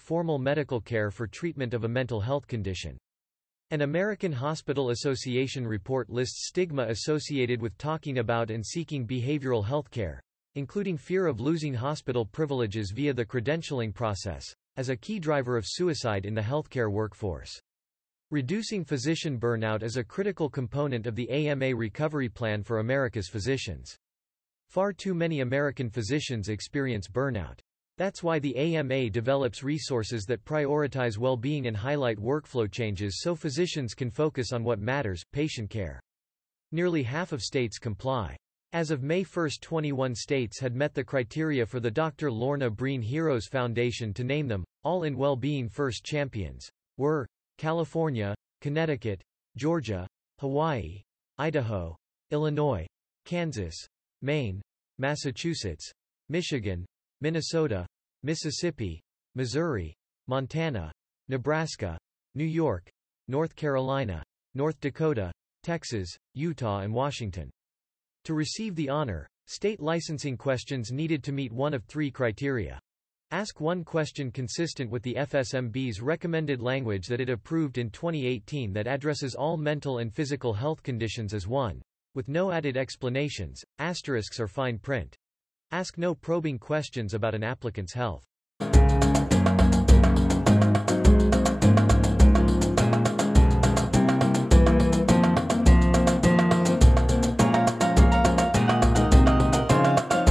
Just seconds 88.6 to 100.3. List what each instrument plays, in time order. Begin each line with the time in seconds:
Already playing: nylon-string guitar A#2 D#3
88.60 nylon-string guitar G#3 C#4
88.73 nylon-string guitar F2 C#3, pandeiro, maracas, surdo
88.89 pandeiro, maracas
89.02 nylon-string guitar D#3 G#3 C#4, pandeiro, tamborim, maracas
89.15 pandeiro, tamborim, maracas
89.31 nylon-string guitar F#2 D#3 A#3 C#4, pandeiro, maracas, surdo
89.46 pandeiro, tamborim, maracas
89.59 nylon-string guitar D#3 A#3 C#4, pandeiro, tamborim, surdo
89.72 pandeiro, maracas
89.88 nylon-string guitar F#2 C#3 D#3 A#3 C#4, pandeiro, maracas, surdo
90.04 nylon-string guitar D#3 A#3 C#4, pandeiro, tamborim, maracas
90.16 pandeiro
90.30 pandeiro, maracas
90.46 nylon-string guitar G#2 F#3 C4 D#4, pandeiro, tamborim, maracas, surdo
90.62 pandeiro, tamborim, maracas
90.75 pandeiro, tamborim
90.88 nylon-string guitar F#3 C4 D#4, pandeiro, tamborim, maracas
91.05 nylon-string guitar D#3 G#3, pandeiro, maracas, surdo
91.20 pandeiro, maracas
91.32 nylon-string guitar F#3 C4 D#4, pandeiro, tamborim, maracas
91.45 pandeiro, tamborim, maracas
91.62 nylon-string guitar G#2 F3 A#3 C#4, pandeiro, maracas, surdo
91.77 pandeiro, tamborim, maracas
91.89 nylon-string guitar F3 A#3 C#4, pandeiro, tamborim, maracas, surdo
92.04 pandeiro, maracas
92.20 nylon-string guitar G#2, pandeiro, maracas, surdo
92.35 nylon-string guitar F3 A#3 C#4, pandeiro, tamborim, maracas
92.48 pandeiro
92.61 pandeiro, maracas
92.78 nylon-string guitar A#2 D#3 G#3 C#4, pandeiro, tamborim, maracas, surdo
92.93 pandeiro, tamborim, maracas
93.05 pandeiro, tamborim, maracas
93.19 nylon-string guitar D#3 G#3 C#4, pandeiro, tamborim, maracas
93.35 nylon-string guitar F2 B2, pandeiro, maracas, surdo
93.50 pandeiro, maracas
93.63 nylon-string guitar D#3 G#3 C#4, pandeiro, tamborim, maracas
93.77 pandeiro, tamborim, maracas
93.93 nylon-string guitar C3 G3 A#3 E4, pandeiro, maracas, surdo
94.09 pandeiro, tamborim, maracas
94.21 nylon-string guitar G3 A#3 E4, pandeiro, tamborim
94.35 pandeiro, maracas
94.51 nylon-string guitar G2 E3 G3 A#3 E4, pandeiro, maracas, surdo
94.66 nylon-string guitar G3 A#3 E4, pandeiro, tamborim, maracas
94.80 pandeiro
94.93 pandeiro, maracas
95.09 nylon-string guitar F2 D#3 F3 A#3 C4, pandeiro, tamborim, maracas, surdo
95.24 pandeiro, tamborim, maracas
95.37 pandeiro, tamborim
95.50 nylon-string guitar D#3 A#3 C4, pandeiro, tamborim, maracas
95.66 nylon-string guitar C3 F3, pandeiro, maracas, surdo
95.82 pandeiro, maracas
95.94 nylon-string guitar D#3 A#3 C4, pandeiro, tamborim, maracas
96.07 pandeiro, tamborim, maracas
96.23 nylon-string guitar F2 D#3 F3 A#3 C4, pandeiro, maracas, surdo
96.39 pandeiro, tamborim, maracas
96.51 pandeiro, tamborim
96.65 nylon-string guitar D#3 A#3 C4, pandeiro, maracas
96.81 nylon-string guitar B2, pandeiro, maracas, surdo
96.97 pandeiro, tamborim, maracas
97.09 nylon-string guitar D#3 A#3 C4, pandeiro, maracas
97.23 pandeiro, maracas
97.38 nylon-string guitar A#2 F3 G#3 C#4, cavaquinho G#4 C#5 F5 A#5, pandeiro, tamborim, maracas, surdo
97.54 cavaquinho C#5 F5 A#5, pandeiro, tamborim, maracas
97.67 muted cavaquinho stroke, pandeiro, tamborim, maracas
97.80 nylon-string guitar F3 G#3 C#4, cavaquinho C#5 F5 A#5, pandeiro, tamborim, maracas
97.96 nylon-string guitar F2 A#3, cavaquinho G#4 C#5 F5 A#5, pandeiro, maracas, surdo
98.12 cavaquinho C#5 F5 A#5, pandeiro, maracas
98.25 nylon-string guitar F3 G#3 C#4, pandeiro, tamborim, maracas
98.38 cavaquinho C#5 F5 A#5, pandeiro, tamborim, maracas
98.54 nylon-string guitar A#2 D#3 G#3 D#4, cavaquinho F#4 A#4 D#5 F#5, pandeiro, maracas, surdo
98.68 cavaquinho A#4 D#5 F#5, pandeiro, tamborim, maracas
98.82 muted cavaquinho stroke, pandeiro, tamborim, maracas, surdo
98.95 nylon-string guitar D#3 G#3 D#4, cavaquinho A#4 D#5 F#5, pandeiro, maracas
99.12 nylon-string guitar A#2 C3, pandeiro, maracas, surdo
99.26 cavaquinho A#4 D#5 F#5, pandeiro, tamborim, maracas
99.40 nylon-string guitar D#3 G#3 D#4, pandeiro
99.52 cavaquinho A#4 D#5 F#5, pandeiro, maracas
99.69 nylon-string guitar C#3 F3 C4 D#4, cavaquinho F4 C5 C#5 F5, pandeiro, tamborim, maracas, surdo
99.84 cavaquinho C5 C#5 F5, pandeiro, tamborim, maracas
99.97 muted cavaquinho stroke, pandeiro, tamborim, maracas
100.10 nylon-string guitar F3 C4 D#4, cavaquinho C5 C#5 F5, pandeiro, tamborim, maracas
100.27 nylon-string guitar A#2, cavaquinho F4 C5, pandeiro, maracas, surdo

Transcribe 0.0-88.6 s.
formal medical care for treatment of a mental health condition. An American Hospital Association report lists stigma associated with talking about and seeking behavioral health care, including fear of losing hospital privileges via the credentialing process, as a key driver of suicide in the healthcare workforce. Reducing physician burnout is a critical component of the AMA recovery plan for America's physicians. Far too many American physicians experience burnout. That's why the AMA develops resources that prioritize well-being and highlight workflow changes so physicians can focus on what matters, patient care. Nearly half of states comply. As of May 1, 21 states had met the criteria for the Dr. Lorna Breen Heroes Foundation to name them, all in well-being first champions, were, California, Connecticut, Georgia, Hawaii, Idaho, Illinois, Kansas, Maine, Massachusetts, Michigan, Minnesota, Mississippi, Missouri, Montana, Nebraska, New York, North Carolina, North Dakota, Texas, Utah and Washington. To receive the honor, state licensing questions needed to meet one of three criteria. Ask one question consistent with the FSMB's recommended language that it approved in 2018 that addresses all mental and physical health conditions as one, with no added explanations, asterisks or fine print. Ask no probing questions about an applicant's health.